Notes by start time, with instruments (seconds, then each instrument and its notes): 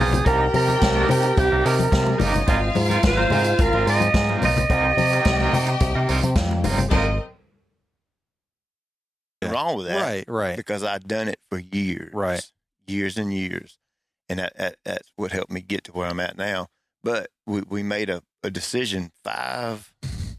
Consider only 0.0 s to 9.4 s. Already playing: clean electric guitar C4, alto saxophone G#4
0.00 picked electric bass B1, clean electric guitar F4 A#4
0.13 muted clean electric guitar stroke, closed hi-hat, low conga
0.25 picked electric bass C2, clean electric guitar D#4 G4 A#4, string section G4 G5, alto saxophone A#4, kick, closed hi-hat
0.40 muted clean electric guitar stroke, muted conga
0.53 picked electric bass C3, alto saxophone A#4, muted clean electric guitar stroke, open hi-hat, high conga
0.67 clean electric guitar D#4 G4 A#4, closed hi-hat, high conga
0.80 picked electric bass C2, muted clean electric guitar stroke, kick, snare, closed hi-hat, muted conga
0.95 clean electric guitar D#4 G4 A#4, muted conga
1.08 picked electric bass C3, clean electric guitar D#4 G4 A#4, open hi-hat, low conga
1.23 muted clean electric guitar stroke, closed hi-hat
1.37 picked electric bass C2, alto saxophone G4, muted clean electric guitar stroke, kick, closed hi-hat, muted conga
1.52 picked electric bass C2, clean electric guitar D#4 G4 A#4
1.64 picked electric bass C3, clean electric guitar D#4 G4 A#4, alto saxophone A#4, open hi-hat
1.79 muted clean electric guitar stroke, closed hi-hat, high conga
1.92 picked electric bass C3, muted clean electric guitar stroke, kick, snare, closed hi-hat, muted conga
2.00 string section F3 F4
2.06 string section G3 G4, muted clean electric guitar stroke, muted conga
2.14 string section G#3 G#4
2.18 picked electric bass G1, string section A#3 A#4, clean electric guitar D#4 G4 A#4, alto saxophone D#5, open hi-hat, high conga, low conga
2.27 string section C4 C5
2.33 string section C#4 C#5, muted clean electric guitar stroke, closed hi-hat, low conga
2.41 string section D#4 D#5
2.47 picked electric bass G#1, clean electric guitar C4 F4 A#4, string section F4 F5, kick, closed hi-hat, muted conga
2.61 muted clean electric guitar stroke
2.75 picked electric bass G#2, muted clean electric guitar stroke, open hi-hat, high conga
2.89 clean electric guitar C4 F4 A#4, closed hi-hat, high conga
3.03 picked electric bass G#1, muted clean electric guitar stroke, kick, snare, closed hi-hat, muted conga
3.07 alto saxophone C5
3.17 clean electric guitar C4 F4 A#4, muted conga
3.30 picked electric bass G#2, clean electric guitar C4 F4 A#4, open hi-hat, low conga
3.44 muted clean electric guitar stroke, closed hi-hat
3.58 picked electric bass G#1, alto saxophone A#4, muted clean electric guitar stroke, kick, closed hi-hat
3.73 picked electric bass G#1, clean electric guitar C4 F4 A#4, muted conga
3.86 picked electric bass G#2, clean electric guitar C4 F4 A#4, alto saxophone D#5, open hi-hat
4.00 muted clean electric guitar stroke, closed hi-hat, high conga
4.14 picked electric bass G#2, muted clean electric guitar stroke, kick, snare, closed hi-hat, muted conga
4.29 clean electric guitar C4 F4 A#4, muted conga
4.42 picked electric bass B1, clean electric guitar C4 F4 A#4, alto saxophone D#5, open hi-hat, high conga, low conga
4.57 muted clean electric guitar stroke, closed hi-hat, low conga
4.69 picked electric bass C2, clean electric guitar C4 D#4 A#4, string section G4 G5, kick, closed hi-hat
4.85 muted clean electric guitar stroke, muted conga
4.97 picked electric bass C3, muted clean electric guitar stroke, open hi-hat, high conga
5.13 clean electric guitar C4 D#4 A#4, closed hi-hat
5.25 picked electric bass C2, muted clean electric guitar stroke, kick, snare, closed hi-hat
5.40 clean electric guitar C4 D#4 A#4, muted conga
5.53 picked electric bass C3, clean electric guitar C4 D#4 A#4, open hi-hat, low conga
5.66 muted clean electric guitar stroke, closed hi-hat
5.80 picked electric bass C2, muted clean electric guitar stroke, kick, closed hi-hat
5.95 picked electric bass C3, clean electric guitar C4 D#4 A#4
6.09 picked electric bass C2, clean electric guitar C4 D#4 A#4, open hi-hat
6.23 picked electric bass C3, muted clean electric guitar stroke, closed hi-hat, high conga
6.35 picked electric bass F2, muted clean electric guitar stroke, kick, snare, closed hi-hat, muted conga
6.51 muted clean electric guitar stroke, muted conga
6.64 picked electric bass G1, clean electric guitar C4 D#4 A#4, open hi-hat, high conga, low conga
6.78 muted clean electric guitar stroke, closed hi-hat, low conga
6.91 picked electric bass G#1, string section C4 A#4 D#5, clean electric guitar C4 F4 A#4, alto saxophone D#5, kick, crash, high conga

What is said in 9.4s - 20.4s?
yeah. wrong with that, right? Right. Because I've done it for years, right? Years and years, and that, that that's what helped me get to where I'm at now. But we we made a, a decision five